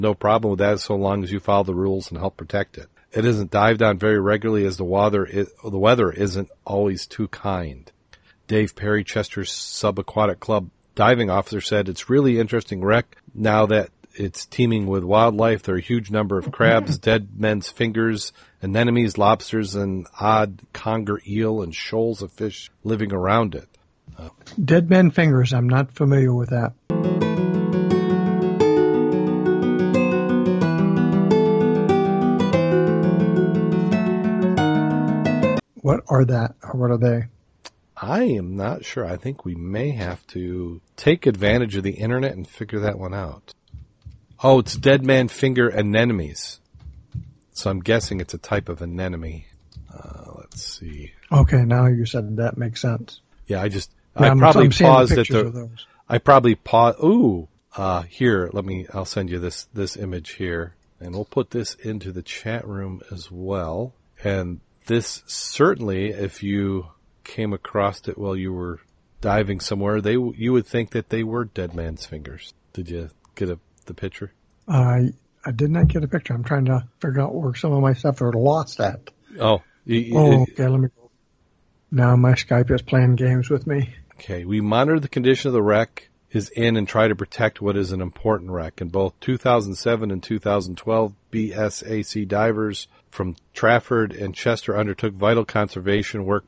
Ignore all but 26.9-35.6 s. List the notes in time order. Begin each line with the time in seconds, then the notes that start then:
Already playing: E3 F#3 A3 C5
27.04 F#3
27.21 A3 B4
27.37 F#3
27.54 A3
27.72 F#3
27.90 A3 F#4
28.10 F#3
28.26 A3
28.42 F#3
28.60 D#3 A4
28.76 F#4
28.94 B3
29.12 F#3
29.27 B3
29.46 F#4
29.62 B3
29.79 F#3
29.93 B3 C5
30.11 F#4
30.29 B3
30.46 F#3
30.61 E3 B4
30.78 G3
30.96 B3
31.12 G3
31.30 B3 A4
31.45 G3
31.60 B3
31.75 G3
31.89 B3 G4
32.05 G3
32.21 B3
32.39 G3 B4
32.53 E3 C5
32.71 F#4
32.87 A3
33.03 F#3
33.20 A3
33.36 F#4
33.55 A3
33.72 F#3
33.91 A3 E5
34.06 F#4
34.24 A3
34.42 F#3
34.57 D#3 F#5
34.75 A3
34.90 B3
35.08 A3
35.25 B3 E5
35.42 A3 C5
35.57 B3